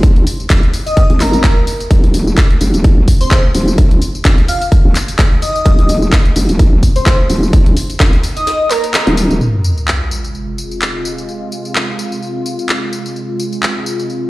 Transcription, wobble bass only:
0.03 F1
0.50 D#1
1.10 G#1
1.91 D#1
2.61 F#1
2.74 D#1
3.55 D#1
3.78 D#1
4.25 C#2
4.85 D#1
5.66 D#1
6.36 F#1
6.49 D#1
7.30 D#1
7.53 D#1
8.00 C#2
9.07 D#1
9.30 D#1

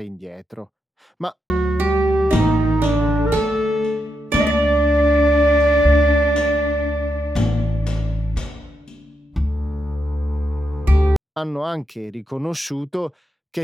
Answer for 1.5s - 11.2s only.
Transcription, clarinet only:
Already playing: F#4
1.85 G4
2.35 D#4
2.87 D4
3.27 A#4
3.36 A4
4.34 D5
4.41 D#5
4.51 D5
10.88 G4

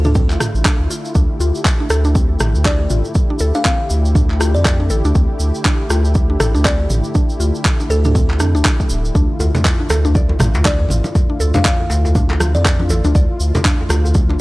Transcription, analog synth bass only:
Already playing: D2
0.55 A1
0.80 D2
1.15 D2
1.40 D2
1.90 D2
2.40 A1
2.55 D2
2.90 A1
3.41 D2
3.91 D2
4.55 F2
4.90 A1
5.05 D2
5.15 D2
5.40 D2
5.90 D2
6.40 A1
6.55 D2
6.90 A1
7.40 D2
7.90 D2
8.40 F2
8.54 D2
8.90 D1
9.15 D2
9.40 D2
9.90 D2
10.40 A1
10.55 D2
10.90 A1
11.40 D2
11.90 D2
12.55 F2
12.90 A1
13.05 D2
13.15 D2
13.40 D2
13.90 D2

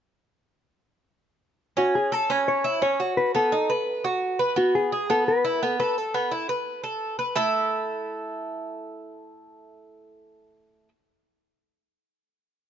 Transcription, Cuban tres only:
1.77 C#4
2.12 A4
2.30 C#4
2.64 E4
2.82 C#4
3.00 F#4
3.35 B3
3.52 D#4
3.70 B4
4.04 F#4
4.39 B4
4.56 B3
4.92 G#4
5.10 B3
5.45 E4
5.63 B3
5.80 A4
6.14 B3
6.32 E4
6.49 B4
6.84 A4
7.19 B4
7.36 A3 E4 A4

